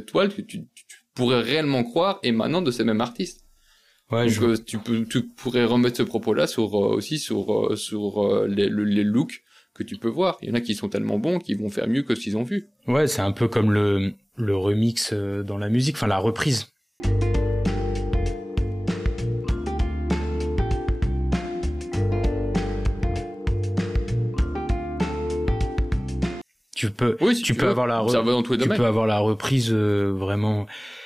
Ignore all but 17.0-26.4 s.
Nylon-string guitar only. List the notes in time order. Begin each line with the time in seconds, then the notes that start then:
17.22 F4
17.34 D4
17.67 G4
18.14 F4
19.67 G4
19.80 F4
20.11 A4
20.59 G4
21.32 F4
22.12 F4
22.23 D4
22.54 G4
23.03 F4
24.55 G4
24.69 F4
25.00 A4
25.48 G4
26.23 F4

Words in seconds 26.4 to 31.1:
Tu peux, tu, peux avoir la, tu peux avoir la reprise euh, vraiment